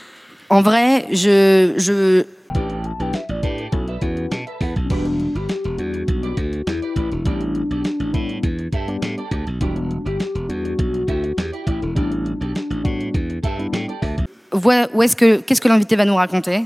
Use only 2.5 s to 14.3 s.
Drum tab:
CC |----------------|x---------------|----------------|----------------|
HH |xxxxxxxxxxxxxxox|xxxxxxxxxxxxxxxx|xxxxxxxxxxxxxxxx|xxxxxxxxxxxxxxxx|
SD |----o-------o---|----o-------o---|----o-------o---|----o-------o---|
BD |o-----o-o-o---oo|o-------o-o---o-|o-----o-o-o---o-|o-------o-o---o-|

CC |----------------|
HH |xxxxxxxxxxxxxxox|
SD |----o-------o---|
BD |o-----o-o-o---oo|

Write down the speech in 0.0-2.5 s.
en vrai, je, je